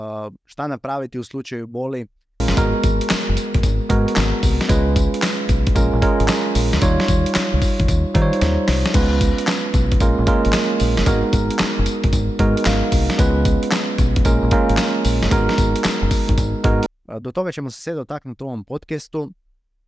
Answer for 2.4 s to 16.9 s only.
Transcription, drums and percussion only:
2.48 snare, closed hi-hat
2.57 kick, closed hi-hat, tambourine
2.84 kick, closed hi-hat, tambourine
3.01 closed hi-hat
3.10 snare, clap, closed hi-hat, tambourine
3.37 closed hi-hat, tambourine
3.54 kick, closed hi-hat
3.63 kick, closed hi-hat, tambourine
3.90 kick, closed hi-hat
4.08 closed hi-hat
4.16 snare, clap, closed hi-hat, tambourine
4.43 kick, open hi-hat, tambourine
4.61 snare, closed hi-hat
4.69 kick, closed hi-hat, tambourine
4.96 kick, closed hi-hat, tambourine
5.14 closed hi-hat
5.22 snare, clap, closed hi-hat, tambourine
5.49 kick, closed hi-hat, tambourine
5.67 kick, closed hi-hat
5.76 kick, closed hi-hat, tambourine
6.02 kick, closed hi-hat
6.20 closed hi-hat
6.28 snare, clap, closed hi-hat, tambourine
6.55 open hi-hat, tambourine
6.73 snare, closed hi-hat
6.82 kick, closed hi-hat, tambourine
7.00 snare
7.08 kick, closed hi-hat, tambourine
7.26 closed hi-hat
7.35 snare, clap, closed hi-hat, tambourine
7.62 kick, open hi-hat, tambourine
7.80 kick, closed hi-hat
7.88 kick, closed hi-hat, tambourine
8.15 kick, closed hi-hat
8.33 closed hi-hat
8.41 snare, closed hi-hat
8.68 snare, open hi-hat
8.86 snare, closed hi-hat
8.94 kick, closed hi-hat, crash, tambourine
9.21 kick, closed hi-hat, tambourine
9.38 closed hi-hat
9.47 snare, clap, closed hi-hat, tambourine
9.74 kick, closed hi-hat, tambourine
9.92 kick, closed hi-hat
10.00 kick, closed hi-hat, tambourine
10.27 kick, closed hi-hat
10.45 closed hi-hat
10.53 snare, clap, closed hi-hat, tambourine
10.80 open hi-hat, tambourine
10.97 snare, closed hi-hat
11.06 kick, closed hi-hat, tambourine
11.33 kick, closed hi-hat, tambourine
11.51 closed hi-hat
11.59 snare, clap, closed hi-hat, tambourine
11.86 closed hi-hat, tambourine
12.04 kick, closed hi-hat
12.13 kick, closed hi-hat, tambourine
12.39 kick, closed hi-hat
12.57 closed hi-hat
12.65 snare, clap, closed hi-hat, tambourine
12.92 kick, open hi-hat, tambourine
13.10 snare, closed hi-hat
13.19 kick, closed hi-hat, tambourine
13.45 kick, closed hi-hat, tambourine
13.63 closed hi-hat
13.71 snare, clap, closed hi-hat, tambourine
13.98 kick, closed hi-hat, tambourine
14.16 kick, closed hi-hat
14.25 kick, closed hi-hat, tambourine
14.51 kick, closed hi-hat
14.69 closed hi-hat
14.77 snare, clap, closed hi-hat, tambourine
15.05 open hi-hat, tambourine
15.23 snare, closed hi-hat
15.31 kick, closed hi-hat, tambourine
15.49 snare
15.58 kick, closed hi-hat, tambourine
15.76 closed hi-hat
15.84 snare, clap, closed hi-hat, tambourine
16.11 kick, open hi-hat, tambourine
16.29 kick, closed hi-hat
16.38 kick, closed hi-hat, tambourine
16.64 kick, closed hi-hat
16.83 closed hi-hat

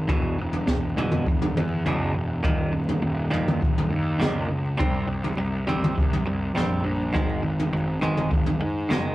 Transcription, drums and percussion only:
0.09 kick, floor tom
0.53 floor tom
0.67 kick, snare
0.98 floor tom
1.11 mid tom
1.26 kick
1.42 floor tom
1.57 mid tom
1.86 floor tom
2.44 kick, floor tom
2.89 floor tom
3.33 floor tom
3.48 mid tom
3.62 kick
3.78 floor tom
4.21 snare, floor tom
4.80 kick, floor tom
5.24 floor tom
5.69 floor tom
5.84 mid tom
5.98 kick
6.13 floor tom
6.57 snare, floor tom
7.15 kick, floor tom
7.60 floor tom
8.03 floor tom
8.17 mid tom
8.31 kick
8.46 floor tom
8.91 snare, floor tom

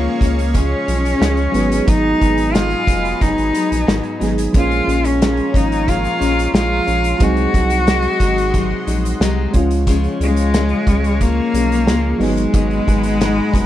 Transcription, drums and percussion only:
0.21 kick, closed hi-hat
0.39 closed hi-hat
0.54 kick, closed hi-hat
0.88 closed hi-hat
1.05 closed hi-hat
1.22 snare, closed hi-hat
1.37 closed hi-hat
1.54 snare, closed hi-hat
1.72 closed hi-hat
1.88 kick, closed hi-hat
2.21 kick, closed hi-hat
2.38 closed hi-hat
2.55 snare, closed hi-hat
2.70 closed hi-hat
2.87 kick, closed hi-hat
3.05 closed hi-hat
3.21 kick, closed hi-hat
3.38 closed hi-hat
3.55 closed hi-hat
3.72 closed hi-hat
3.88 snare, closed hi-hat
4.04 closed hi-hat
4.21 snare, closed hi-hat
4.38 closed hi-hat
4.54 kick, closed hi-hat
4.71 closed hi-hat
4.89 closed hi-hat
5.05 closed hi-hat
5.22 snare, closed hi-hat
5.37 closed hi-hat
5.54 kick, closed hi-hat
5.72 closed hi-hat
5.88 kick, closed hi-hat
6.04 closed hi-hat
6.21 closed hi-hat
6.39 closed hi-hat
6.55 snare, closed hi-hat
6.88 closed hi-hat
7.04 closed hi-hat
7.20 kick, closed hi-hat
7.37 closed hi-hat
7.54 kick, closed hi-hat
7.70 closed hi-hat
7.87 snare, closed hi-hat
8.02 closed hi-hat
8.20 kick, closed hi-hat
8.38 closed hi-hat
8.54 kick, closed hi-hat
8.87 closed hi-hat
9.05 closed hi-hat
9.21 snare, closed hi-hat
9.54 kick, closed hi-hat
9.71 closed hi-hat
9.87 kick, closed hi-hat
10.04 closed hi-hat
10.21 closed hi-hat
10.36 closed hi-hat
10.54 snare, closed hi-hat
10.69 closed hi-hat
10.87 kick, closed hi-hat
11.04 closed hi-hat
11.21 kick, closed hi-hat
11.54 closed hi-hat
11.72 closed hi-hat
11.87 snare, closed hi-hat
12.21 snare, open hi-hat
12.37 closed hi-hat
12.54 kick, closed hi-hat
12.71 closed hi-hat
12.88 kick, closed hi-hat
13.03 closed hi-hat
13.21 snare, closed hi-hat
13.54 kick, closed hi-hat

